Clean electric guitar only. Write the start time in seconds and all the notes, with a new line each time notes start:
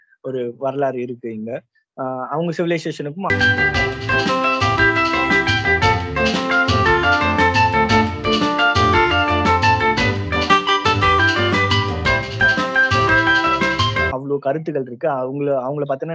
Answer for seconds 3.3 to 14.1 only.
3.41 G5
3.58 G4
3.74 G4
4.09 C5
4.44 E5
4.79 G4
4.96 E5
5.13 C5
5.30 G4
5.47 G5
5.65 G4
5.82 A4
6.16 C5
6.51 F5
6.86 A4
7.03 F5
7.21 C5
7.38 A4
7.55 A5
7.74 A4
7.90 A4
8.25 D5
8.59 F5
8.94 A4
9.11 F5
9.28 D5
9.46 A4
9.63 A5
9.80 A4
9.98 B4
10.32 D5
10.67 B5
11.02 B4
11.20 G5
11.36 D5
11.54 B4
11.71 B5
12.06 C5
12.41 G5
12.76 G5
13.09 C5
13.27 G5
13.44 E5
13.61 C5
13.79 C6
13.96 C5